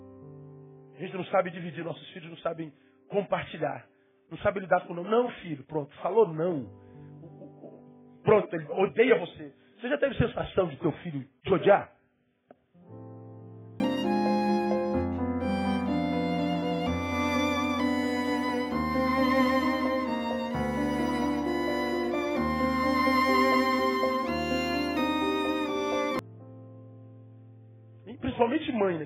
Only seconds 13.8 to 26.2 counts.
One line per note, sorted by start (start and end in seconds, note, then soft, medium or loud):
13.80 14.98 C3 medium
13.80 14.02 A#3 medium
13.80 14.98 C4 medium
13.80 14.97 D4 soft
13.80 14.04 F4 medium
13.80 14.26 C5 medium
13.80 14.05 A#5 medium
14.03 14.93 G#3 medium
14.03 14.40 F4 medium
14.03 14.95 G#5 medium
14.26 14.63 C5 medium
14.49 14.86 F4 medium
14.71 14.95 C5 medium
14.94 16.82 F2 medium
15.18 15.55 B3 medium
15.41 15.91 G3 medium
15.41 15.64 C4 soft
15.41 15.85 G5 medium
15.65 16.03 B3 medium
15.88 16.90 F3 medium
15.88 16.27 D4 medium
15.88 16.88 F5 medium
16.12 16.53 B4 medium
16.38 16.78 D4 medium
16.62 17.01 B4 medium
16.87 18.67 F2 medium
16.87 17.81 D4 medium
16.87 17.81 D6 loud
17.11 17.48 B3 soft
17.35 17.57 C4 soft
17.56 17.93 B3 soft
17.79 18.73 B3 medium
17.79 18.17 D4 medium
17.79 18.72 B5 loud
18.03 18.40 B4 medium
18.27 18.63 D4 medium
18.48 18.71 B4 medium
18.71 20.49 D#2 medium
18.71 20.09 C4 medium
18.71 20.07 C6 loud
18.95 19.31 C4 medium
19.18 19.40 D4 soft
19.40 19.76 C4 soft
19.62 19.99 D#4 medium
19.85 20.22 C5 medium
20.07 20.55 A#3 medium
20.07 20.44 D#4 medium
20.07 20.52 A#5 medium
20.31 20.53 C5 soft
20.53 22.34 D2 medium
20.53 21.45 B3 medium
20.53 21.43 B5 loud
20.77 21.13 D4 medium
20.99 21.22 E4 soft
21.22 21.59 D4 soft
21.45 22.15 B3 medium
21.45 21.82 F4 medium
21.45 22.13 B5 medium
21.68 22.05 D5 soft
21.92 22.28 F4 soft
22.14 22.37 D4 medium
22.14 22.37 D5 medium
22.14 22.38 D6 medium
22.35 24.23 D#2 medium
22.35 24.26 C4 loud
22.35 24.29 C6 loud
22.60 22.97 C4 medium
22.83 23.06 D4 soft
23.07 23.44 C4 medium
23.29 23.68 G4 medium
23.52 23.93 C5 medium
23.79 24.18 G4 medium
24.03 24.42 C5 medium
24.27 26.11 D#2 medium
24.27 24.98 F4 medium
24.27 24.98 F6 loud
24.51 24.88 C4 soft
24.73 24.97 D4 soft
24.96 25.35 C4 soft
24.96 25.68 D#4 medium
24.96 25.69 D#6 medium
25.21 25.59 G4 soft
25.45 25.83 C5 soft
25.66 26.14 D4 medium
25.66 26.06 G4 soft
25.66 26.16 D6 medium
25.92 26.16 C5 medium
26.14 26.19 E2 medium
26.14 26.19 C4 medium
26.14 26.19 C6 loud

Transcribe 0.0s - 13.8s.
A gente não sabe dividir, nossos filhos não sabem compartilhar. Não sabem lidar com não. Não, filho, pronto, falou não. Pronto, ele odeia você. Você já teve sensação de teu filho te odiar?